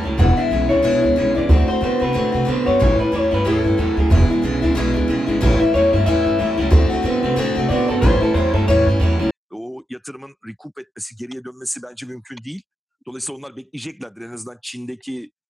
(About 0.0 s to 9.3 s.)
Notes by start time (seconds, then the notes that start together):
0.03 C#2 A2 F#3 G3 C#4 E4
0.18 E1 E2 B2 E3 G#3 D4 E4 F#5
0.37 E3 G#3 D4 E4 E5, muted upright bass stroke
0.51 B1 E2 C#3 E3 G#3 D4 E4
0.69 D2 E2 C#3 E3 G#3 D4 E4 C#5
0.82 B1 E2 B2 E3 G#3 D4 E4
1.01 D2 E3 G#3 D4 E4
1.16 B1 E2 C#3 E3 G#3 D4 E4
1.35 G#1 E2 C#3 E3 G#3 D4 E4 D5
1.49 D2 D3 A3 C4 F#4
1.67 A3 C4 F#4 C5
1.81 A2 D3 A3 B3 C4 F#4 C5
1.99 C3 D3 A3 B3 C4 F#4 B4
2.13 A2 D3 A3 C4 F#4
2.32 C3 A3 C4 F#4
2.45 D3 A3 B3 C4 F#4
2.66 F#2 D3 A3 B3 C4 F#4 C#5
2.80 A1 A2 E3 G3 C#4 E4
2.99 G3 C#4 E4 B4, muted upright bass stroke
3.12 E2 A2 E3 F#3 G3 C#4 E4 C#5
3.31 G2 A2 F#3 G3 C#4 E4 B4
3.45 E2 A2 E3 G3 C#4 E4 A4
3.64 G2 G3 C#4 E4
3.78 E2 A2 E3 F#3 G3 C#4 E4
3.97 D2 A2 F#3 G3 C#4 E4 G#4
4.10 E1 E2 B2 E3 G#3 D4 E4
4.29 E3 G#3 D4 E4, muted upright bass stroke
4.42 B1 E2 C#3 E3 G#3 D4 E4
4.62 D2 E2 C#3 E3 G#3 D4 E4
4.75 B1 E2 B2 E3 G#3 D4 E4
4.94 D2 E3 G#3 D4 E4
5.08 B1 E2 C#3 E3 G#3 D4 E4
5.26 G#1 E2 C#3 E3 G#3 D4 E4
5.41 A1 A2 E3 G3 C#4 E4
5.60 G3 C#4 E4 E5, muted upright bass stroke
5.74 E2 A2 E3 F#3 G3 C#4 E4 C#5
5.93 G2 A2 F#3 G3 C#4 E4 E5
6.06 E2 A2 E3 G3 C#4 E4 E5
6.25 G2 G3 C#4 E4
6.39 E2 A2 E3 F#3 G3 C#4 E4
6.57 C#2 A2 F#3 G3 C#4 E4
6.71 D2 D3 A3 C4 F#4
6.90 A3 C4 F#4, muted upright bass stroke
7.03 A2 D3 A3 B3 C4 F#4
7.23 C3 D3 A3 B3 C4 F#4
7.36 A2 D3 A3 C4 F#4
7.55 C3 A3 C4 F#4
7.69 A2 D3 A3 B3 C4 F#4 D5
7.88 G1 D3 A3 B3 C4 F#4 A4
8.01 A1 A2 E3 G3 C#4 E4 C5
8.21 G3 C#4 E4 A4, muted upright bass stroke
8.34 E2 A2 E3 F#3 G3 C#4 E4 C5
8.53 G2 A2 F#3 G3 C#4 E4 A4
8.67 E2 A2 E3 G3 C#4 E4 C#5
8.86 G2 G3 C#4 E4
9.00 E2 A2 E3 F#3 G3 C#4 E4
9.19 C#2 A2 F#3 G3 C#4 E4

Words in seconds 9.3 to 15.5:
o yatırımın recoup etmesi, geriye dönmesi bence mümkün değil. Dolayısıyla onlar bekleyeceklerdir. En azından Çin'deki